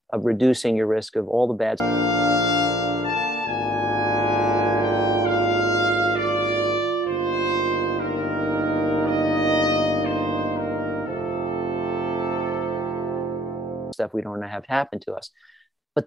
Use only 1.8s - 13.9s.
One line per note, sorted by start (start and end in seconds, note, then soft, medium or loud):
1.80 3.29 A#1 medium
1.80 3.42 D3 medium
1.80 3.41 A#3 medium
1.80 3.28 D4 medium
1.80 3.02 F5 loud
3.04 3.46 A5 loud
3.45 6.75 G#1 medium
3.45 6.76 D3 medium
3.45 6.75 A#3 medium
3.45 7.95 F4 medium
3.45 4.83 G#5 loud
4.81 5.27 G5 loud
5.25 6.16 F5 loud
6.15 7.06 D5 loud
7.05 11.04 G1 medium
7.05 11.03 D#3 medium
7.05 11.09 A#3 medium
7.05 7.98 C5 loud
7.98 11.07 D#4 medium
7.98 9.07 A#4 medium
9.06 10.07 D#5 loud
10.05 10.56 C5 loud
10.56 11.08 A#4 medium
11.05 13.93 F1 medium
11.05 13.93 C3 medium
11.05 13.93 C4 medium
11.05 13.93 F4 medium
11.05 13.93 A4 medium